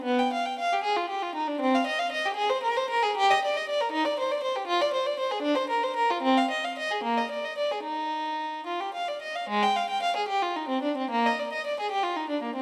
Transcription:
X:1
M:6/8
L:1/16
Q:3/8=76
K:Fdor
V:1 name="Violin"
=B, g f g f G A F G F E D | C f e f e G A c B c B A | G e d e d B E d c d c G | F d c d c A D c B c B F |
C f e f e A B, e d e d A | E6 F G f d e f | A, g f g f A G F E C D C | B, e d e d A G F E D B, C |]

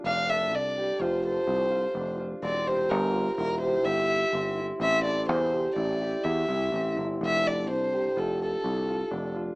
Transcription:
X:1
M:5/4
L:1/8
Q:1/4=126
K:F
V:1 name="Violin"
f e d2 c c4 z | d c B2 B c e3 z | e d c2 d2 e3 z | e d c2 A A4 z |]
V:2 name="Harp"
D A2 G F A2 F D F | C G2 F E G2 E C E | C A2 G E G2 E C E | D A2 G F A2 F D F |]
V:3 name="Picked electric bass" clef=bass
F,,,2 C,,2 F,,,2 C,,2 F,,,2 | E,,,2 G,,,2 E,,,2 G,,,2 G,,,2 | A,,,2 E,,2 A,,,2 E,, C,, A,,, G,,, | F,,,2 C,,2 F,,,2 C,,2 F,,,2 |]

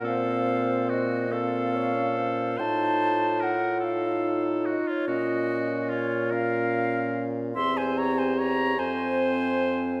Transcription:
X:1
M:6/8
L:1/16
Q:3/8=48
K:Fphr
V:1 name="Flute"
f4 e2 f6 | =a4 g2 f4 e d | e4 d2 f4- f z | c' a b a b2 a6 |]
V:2 name="Clarinet"
c6 =A2 d2 c2 | F12- | F8- F2 z2 | =G6 c6 |]
V:3 name="Oboe"
=A4 G2 A6 | c4 B2 =A4 G F | G4 F2 B4- B z | =e c d c d2 c6 |]
V:4 name="French horn"
C6 C3 D3 | E4- E z E6 | D6 D6 | C6 C6 |]
V:5 name="Bassoon" clef=bass
B,,12 | =A,,8- A,,2 z2 | B,,12 | =E,,6 F,,6 |]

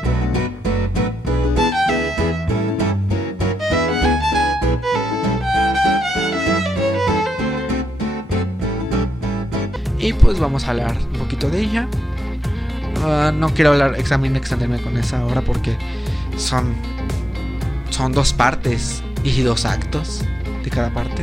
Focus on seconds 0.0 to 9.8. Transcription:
X:1
M:4/4
L:1/8
Q:"Swing" 1/4=196
K:Amix
V:1 name="Violin"
z8 | z2 a g e3 z | z6 z ^d | e f ^g a g z2 B |
A3 g2 g2 f- | f e2 d c B A =c- | =c z6 z | z8 |]
V:2 name="Steel-string acoustic guitar"
[B,,F,A,DF] [A,DF] [B,,F,A,DF] z [B,,F,A,DF] z [B,,F,A,DF] z | [E,B,D^G] [B,DG] [E,B,DG] z [E,B,DG] z [E,B,DG] z | [E,G,CEA] [CEA] [E,G,CEA] z [C,E,^A,CF] z [C,E,A,CF] z | [E,B,D^G] [B,DG] [E,B,DG] z [E,B,DG] z [E,B,DG] z |
[E,G,CEA] [CEA] [E,G,CEA] z [E,G,CEA] z [E,G,CEA] z | [E,G,CEA] [CEA] [E,G,CEA] z [E,G,CEA] z [E,G,CEA] z | [D,A,=CFA] [CFA] [D,A,CFA] z [D,A,CFA] z [D,A,CFA] z | [E,G,CEA] [CEA] [E,G,CEA] z [E,G,CEA] z [E,G,CEA] z |]
V:3 name="Steel-string acoustic guitar"
[B,,F,A,DFB] z [B,,F,A,DFB] z [B,,F,A,DFB] z [B,,F,A,DFB] z | [E,B,D^GB] z [E,B,DGB] z [E,B,DGB] z [E,B,DGB] z | [E,G,CEA] z [E,G,CEA] z [F,CE^A] z [F,CEA] z | [E,B,D^GB] z [E,B,DGB] z [E,B,DGB] z [E,B,DGB] z |
[E,G,CEA] z [E,G,CEA] z [E,G,CEA] z [E,G,CEA] z | [E,G,CEA] z [E,G,CEA] z [E,G,CEA] z [E,G,CEA] z | [D,A,=CFA] z [D,A,CFA] z [D,A,CFA] z [D,A,CFA] z | [E,G,CEA] z [E,G,CEA] z [E,G,CEA] z [E,G,CEA] z |]
V:4 name="Upright bass" clef=bass
B,,,2 G,,,2 F,,,2 A,,,2 | B,,,2 E,,2 D,,2 E,,2 | A,,2 G,,2 F,,2 G,,2 | E,,2 D,,2 C,,2 B,,, z |
A,,,2 B,,,2 C,,2 D,,2 | E,,2 F,,2 G,,2 E,,2 | D,,2 =C,,2 D,,2 F,,2 | A,,,2 B,,,2 A,,,2 G,,,2 |]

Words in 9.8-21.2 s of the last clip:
Y pues vamos a hablar un poquito de ella. Ah, no quiero hablar, examinar, extenderme con esa obra porque son son dos partes y dos actos de cada parte.